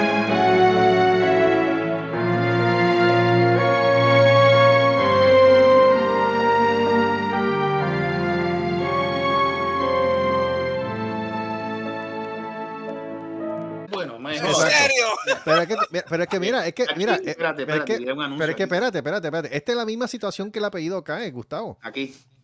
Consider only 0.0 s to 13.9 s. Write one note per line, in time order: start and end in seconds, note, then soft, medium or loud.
0.00 2.14 A1 medium
0.00 2.16 A2 medium
0.00 2.17 A2 medium
0.00 0.30 G#3 loud
0.00 0.27 C#4 medium
0.00 0.28 C#4 medium
0.00 2.17 C#4 medium
0.00 0.27 E4 medium
0.00 0.31 G#4 loud
0.00 0.26 C5 medium
0.00 2.75 C#5 medium
0.00 0.30 G#5 medium
0.00 0.31 G#5 medium
0.29 1.22 F#3 medium
0.29 1.22 A3 medium
0.29 0.72 C#4 soft
0.29 0.73 E4 medium
0.29 1.22 F#4 loud
0.29 1.25 F#4 medium
0.29 0.89 A4 medium
0.29 1.19 A4 medium
0.29 1.23 F#5 medium
0.29 1.22 F#5 medium
0.29 1.21 F#5 medium
0.60 2.17 E5 medium
0.76 1.18 C#4 medium
0.76 1.18 E4 medium
0.90 2.17 A4 medium
1.20 1.68 E3 medium
1.20 2.11 C#4 medium
1.20 1.64 C#4 medium
1.20 2.17 E4 medium
1.20 1.64 E4 medium
1.20 1.68 E4 medium
1.20 1.69 E4 medium
1.20 2.11 A4 medium
1.20 1.68 E5 medium
1.20 1.69 E5 medium
1.52 2.17 A3 medium
1.67 2.09 C#4 medium
1.67 2.10 E4 medium
1.83 2.17 E3 medium
2.13 4.94 A#1 medium
2.13 2.58 A#2 medium
2.13 5.01 A#2 medium
2.13 3.54 F3 medium
2.13 2.35 A#3 medium
2.13 2.35 F4 medium
2.13 3.59 F4 medium
2.13 3.54 F4 loud
2.13 3.60 F5 medium
2.13 3.54 F5 medium
2.13 3.55 F5 medium
2.37 2.60 C#4 medium
2.37 2.60 A#4 medium
2.45 4.35 F3 soft
2.59 2.84 A#3 medium
2.59 3.04 F4 medium
2.59 2.84 F4 medium
2.59 3.04 A#4 medium
2.76 3.40 C#5 medium
2.85 3.09 C#4 medium
2.85 3.09 A#4 medium
3.09 3.32 A#3 medium
3.09 3.54 C#4 soft
3.09 3.54 F4 soft
3.09 3.32 F4 medium
3.09 3.54 A#4 medium
3.34 3.58 C#4 medium
3.34 3.58 A#4 medium
3.41 5.02 C#5 medium
3.57 3.82 A#3 medium
3.57 4.98 C#4 medium
3.57 3.82 F4 medium
3.57 4.01 F4 medium
3.57 4.01 A#4 medium
3.57 4.98 C#5 loud
3.57 4.97 C#5 medium
3.57 4.98 C#6 medium
3.57 4.99 C#6 medium
3.74 5.02 F4 medium
3.82 4.05 C#4 medium
3.82 4.05 A#4 medium
4.05 4.27 A#3 medium
4.05 5.02 C#4 medium
4.05 4.47 C#4 soft
4.05 4.27 F4 medium
4.05 4.48 F4 soft
4.05 4.48 A#4 medium
4.29 4.52 C#4 medium
4.29 4.52 A#4 medium
4.36 5.02 F3 soft
4.52 4.75 A#3 medium
4.52 4.94 F4 medium
4.52 4.75 F4 medium
4.52 4.95 A#4 medium
4.67 7.84 A#3 soft
4.75 4.98 C#4 medium
4.75 4.98 A#4 medium
4.97 7.76 G1 medium
4.97 7.84 G2 medium
4.97 5.44 G2 medium
4.97 5.20 A#3 medium
4.97 5.91 C4 medium
4.97 5.20 G4 medium
4.97 5.90 C5 loud
4.97 5.94 C5 medium
4.97 5.90 C6 medium
4.97 5.95 C6 medium
4.97 5.91 C6 medium
5.23 5.46 D4 medium
5.23 5.46 A#4 medium
5.45 5.69 A#3 medium
5.45 5.69 G4 medium
5.45 5.89 G4 soft
5.45 5.89 A#4 soft
5.61 7.84 A#4 medium
5.70 5.93 D4 soft
5.70 5.93 A#4 soft
5.92 7.33 A#3 medium
5.92 6.14 A#3 medium
5.92 6.35 D4 soft
5.92 6.52 G4 soft
5.92 6.15 G4 medium
5.92 6.36 G4 soft
5.92 7.35 A#4 medium
5.92 7.33 A#4 medium
5.92 6.36 A#4 soft
5.92 7.30 A#5 medium
5.92 7.33 A#5 medium
5.92 7.32 A#5 medium
6.17 6.39 D4 soft
6.17 6.39 A#4 soft
6.24 7.84 D5 soft
6.39 6.62 A#3 soft
6.39 6.82 G4 soft
6.39 6.62 G4 medium
6.39 6.82 A#4 soft
6.53 8.80 G4 soft
6.63 6.86 D4 soft
6.63 6.86 A#4 soft
6.85 7.08 A#3 soft
6.85 7.84 D4 soft
6.85 7.29 D4 soft
6.85 7.29 G4 soft
6.85 7.08 G4 soft
6.85 7.29 A#4 soft
7.09 7.33 D4 soft
7.09 7.33 A#4 soft
7.16 8.12 G3 soft
7.32 7.80 G3 medium
7.32 7.56 A#3 soft
7.32 7.80 G4 medium
7.32 7.76 G4 soft
7.32 7.56 G4 soft
7.32 7.82 G4 medium
7.32 7.77 A#4 soft
7.32 7.79 G5 medium
7.32 7.83 G5 medium
7.32 7.80 G5 medium
7.48 7.84 D3 soft
7.56 7.80 D4 soft
7.56 7.80 A#4 soft
7.79 10.78 F1 medium
7.79 10.85 F2 medium
7.79 8.29 F2 soft
7.79 8.82 F3 medium
7.79 8.03 G3 soft
7.79 8.79 F4 medium
7.79 8.52 F4 medium
7.79 8.03 G4 soft
7.79 8.81 F5 medium
7.79 8.79 F5 medium
7.79 8.53 F5 medium
8.03 8.30 A3 soft
8.03 8.30 F4 soft
8.13 10.13 G3 soft
8.30 8.56 G3 soft
8.30 8.77 G4 soft
8.30 8.56 G4 soft
8.30 8.78 A4 soft
8.47 11.83 A4 soft
8.56 8.82 A3 soft
8.56 8.82 F4 soft
8.81 9.04 G3 soft
8.81 9.77 C#4 medium
8.81 9.27 F4 soft
8.81 9.45 G4 soft
8.81 9.05 G4 soft
8.81 9.27 G4 soft
8.81 9.27 A4 soft
8.81 9.82 C#5 medium
8.81 9.80 C#5 medium
8.81 9.79 C#6 medium
8.81 9.82 C#6 medium
8.81 9.79 C#6 medium
9.07 9.31 A3 soft
9.07 9.31 F4 soft
9.14 10.85 F5 soft
9.30 9.55 G3 soft
9.30 9.75 G4 soft
9.30 9.55 G4 soft
9.30 9.75 A4 soft
9.46 10.85 G4 soft
9.55 9.79 A3 soft
9.55 9.80 F4 soft
9.79 10.03 G3 soft
9.79 10.82 C4 soft
9.79 10.86 F4 soft
9.79 10.26 F4 soft
9.79 10.03 G4 soft
9.79 10.26 G4 soft
9.79 10.27 A4 soft
9.79 10.80 C5 soft
9.79 10.82 C5 medium
9.79 10.81 C6 soft
9.79 10.83 C6 soft
10.04 10.30 A3 soft
10.04 10.30 F4 soft
10.14 10.86 G3 soft
10.29 10.56 G3 soft
10.29 10.55 G4 soft
10.29 10.78 G4 soft
10.29 10.78 A4 soft
10.48 10.86 C3 soft
10.56 10.80 A3 soft
10.56 10.82 F4 soft
10.80 13.65 A1 soft
10.80 11.32 A2 soft
10.80 13.87 A2 soft
10.80 11.05 A3 soft
10.80 12.84 A3 soft
10.80 11.06 E4 soft
10.80 12.83 A4 soft
10.80 12.83 A5 soft
10.80 12.87 A5 soft
10.80 12.84 A5 soft
10.85 12.89 A4 medium
11.08 11.34 C#4 soft
11.08 11.33 A4 soft
11.17 13.20 A3 soft
11.33 11.59 A3 soft
11.33 11.59 E4 soft
11.33 11.81 E4 soft
11.33 11.81 A4 soft
11.51 13.87 C#5 soft
11.58 11.84 C#4 soft
11.58 11.84 A4 soft
11.84 12.08 A3 soft
11.84 12.32 C#4 soft
11.84 12.09 E4 soft
11.84 12.33 E4 soft
11.84 12.52 A4 soft
11.84 12.33 A4 soft
12.10 12.36 C#4 soft
12.10 12.36 A4 soft
12.36 12.62 A3 soft
12.36 12.62 E4 soft
12.36 12.84 E4 soft
12.36 12.84 A4 soft
12.53 13.87 A4 soft
12.62 12.87 C#4 soft
12.62 12.88 A4 soft
12.87 13.12 A3 soft
12.87 13.35 C#4 soft
12.87 13.87 E4 soft
12.87 13.36 E4 soft
12.87 13.12 E4 soft
12.87 13.36 A4 soft
13.14 13.40 C#4 soft
13.14 13.40 A4 soft
13.22 13.87 A3 soft
13.40 13.66 A3 soft
13.40 13.87 E4 soft
13.40 13.65 E4 soft
13.40 13.87 A4 soft
13.40 13.87 D#5 soft
13.56 13.87 E3 soft
13.66 13.87 C#4 soft
13.66 13.87 A4 soft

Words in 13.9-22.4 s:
bueno. Exacto. jodas. Pero es que, pero es que mira, es que, Aquí, mira, eh, espérate, es que, espérate, un anuncio pero es que espérate, espérate, espérate. Esta es la misma situación que el apellido cae, Gustavo. Aquí.